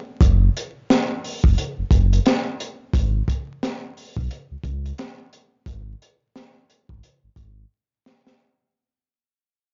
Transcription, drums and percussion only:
0.21 kick, closed hi-hat
0.57 closed hi-hat
0.90 snare, closed hi-hat
1.24 open hi-hat
1.44 kick
1.58 closed hi-hat
1.91 kick, closed hi-hat
2.13 closed hi-hat
2.26 snare, closed hi-hat
2.60 closed hi-hat
2.93 kick, closed hi-hat
3.28 kick, closed hi-hat
3.63 snare, closed hi-hat
3.97 open hi-hat
4.17 kick
4.31 closed hi-hat
4.63 kick, closed hi-hat
4.86 closed hi-hat
4.98 snare, closed hi-hat
5.33 closed hi-hat
5.66 kick, closed hi-hat
6.02 closed hi-hat
6.36 snare, closed hi-hat
6.70 closed hi-hat
6.89 kick
7.03 closed hi-hat
7.36 kick, closed hi-hat
8.06 snare
8.27 snare

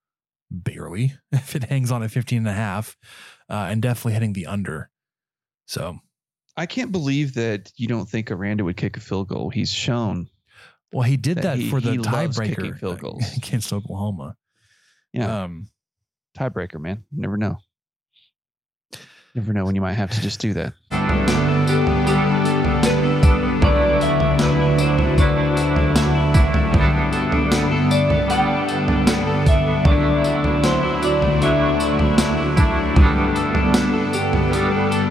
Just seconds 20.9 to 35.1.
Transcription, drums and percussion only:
21.09 floor tom
21.28 snare, tambourine
21.67 tambourine
21.87 floor tom
22.07 tambourine
22.45 tambourine
22.65 floor tom
22.83 snare, tambourine
23.23 kick, floor tom, tambourine
23.62 kick, floor tom
24.01 tambourine
24.20 floor tom
24.39 snare, tambourine
24.78 tambourine
24.99 floor tom
25.18 kick, tambourine
25.57 tambourine
25.76 floor tom
25.96 snare, tambourine
26.34 kick, floor tom, tambourine
26.54 floor tom
26.74 kick, floor tom
27.13 tambourine
27.32 floor tom
27.52 snare, tambourine
27.91 tambourine
28.10 floor tom
28.30 tambourine
28.68 tambourine
28.88 floor tom
29.07 snare, tambourine
29.46 kick, floor tom, tambourine
29.85 kick, floor tom
30.24 tambourine
30.44 floor tom
30.64 snare, tambourine
31.02 tambourine
31.22 floor tom
31.42 tambourine
31.80 tambourine
31.99 floor tom
32.18 snare, tambourine
32.57 kick, floor tom, tambourine
32.96 kick, floor tom
33.36 tambourine
33.55 floor tom
33.74 snare, tambourine
34.13 tambourine
34.33 floor tom
34.53 tambourine
34.92 tambourine

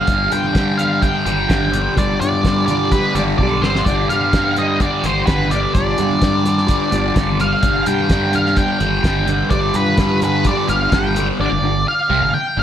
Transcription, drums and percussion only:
0.07 kick, closed hi-hat, low conga
0.32 closed hi-hat, low conga
0.44 high conga
0.55 kick, snare, closed hi-hat
0.79 closed hi-hat, high conga
1.02 kick, closed hi-hat
1.26 closed hi-hat, high conga
1.50 kick, snare, closed hi-hat
1.61 high conga
1.73 closed hi-hat, low conga
1.96 kick, closed hi-hat, low conga
2.21 closed hi-hat
2.32 high conga
2.45 kick, snare, closed hi-hat
2.68 closed hi-hat, high conga, low conga
2.92 kick, closed hi-hat
3.15 closed hi-hat, high conga
3.39 kick, high tom
3.51 high conga
3.62 snare, low conga
3.76 snare
3.86 kick, closed hi-hat, low conga
4.08 closed hi-hat, low conga
4.21 high conga
4.33 kick, snare, closed hi-hat
4.56 closed hi-hat, high conga
4.80 kick, closed hi-hat
5.03 closed hi-hat, high conga
5.27 kick, snare, closed hi-hat
5.39 high conga
5.51 closed hi-hat, low conga
5.75 kick, closed hi-hat, low conga
5.98 closed hi-hat, low conga
6.11 high conga
6.21 kick, snare, closed hi-hat
6.46 closed hi-hat, high conga
6.58 snare
6.68 kick, closed hi-hat
6.92 closed hi-hat, high conga
7.16 kick, snare, closed hi-hat
7.28 high conga
7.40 closed hi-hat, low conga
7.63 kick, closed hi-hat, low conga
7.86 closed hi-hat, low conga
8.00 high conga
8.10 kick, snare, closed hi-hat
8.33 closed hi-hat, high conga, low conga
8.46 snare
8.57 kick, closed hi-hat
8.80 closed hi-hat, high conga
9.04 kick, snare, closed hi-hat
9.16 high conga
9.28 closed hi-hat, low conga
9.50 kick, closed hi-hat, low conga
9.74 closed hi-hat, low conga
9.86 high conga
9.98 kick, snare, closed hi-hat
10.21 closed hi-hat, high conga, low conga
10.45 kick, closed hi-hat
10.68 closed hi-hat, high conga
10.92 kick, snare, closed hi-hat
11.04 high conga
11.15 closed hi-hat, low conga

